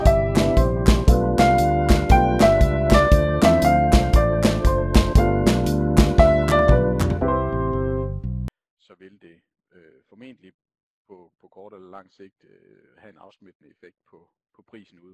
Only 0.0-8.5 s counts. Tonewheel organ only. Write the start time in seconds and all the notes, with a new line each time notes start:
Already playing: C3 G3 E4 G4
1.07 G3 D4 F4 A4
1.13 B4
3.12 F3 A3 D4 C5
5.17 G3 D4 F4 B4